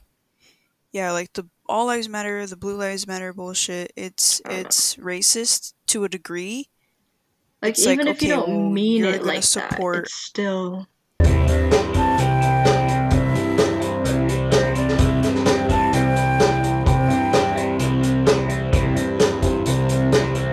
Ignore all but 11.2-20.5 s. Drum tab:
HH |x-x-x-x-x-x-x-x-|x-x-x-x-x-x-x-x-|x-x-x-x-x-x-x-x-|x-x-x-x-x-x-x-x-|
SD |----o-------o---|----o-------o--o|--ooo-------o---|----o-------o---|
BD |o-----o---------|o---------------|o-----o---------|o---------------|

HH |x-x-x-x-x-x-x-x-|
SD |----o-------o---|
BD |o-----o---------|